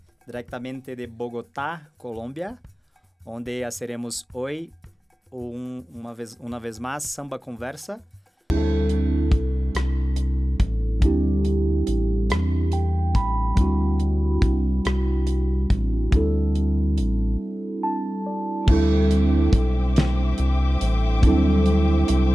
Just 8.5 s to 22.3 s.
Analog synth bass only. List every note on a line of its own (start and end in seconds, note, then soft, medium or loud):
8.50 9.34 D2 medium
9.32 9.70 C2 medium
9.75 10.56 C2 medium
10.60 11.04 A1 medium
11.02 11.83 D2 medium
11.88 12.32 A1 medium
12.31 13.17 E2 medium
13.15 13.54 A1 medium
13.58 14.39 D2 loud
14.43 14.81 C2 medium
14.86 15.66 C2 medium
15.71 16.09 A1 medium
16.13 17.00 D2 medium
16.99 17.37 A1 medium
18.68 19.49 D2 loud
19.53 20.34 B1 medium
20.39 20.77 C2 loud
20.81 21.25 A1 medium
21.24 22.04 D2 loud
22.09 22.34 C2 medium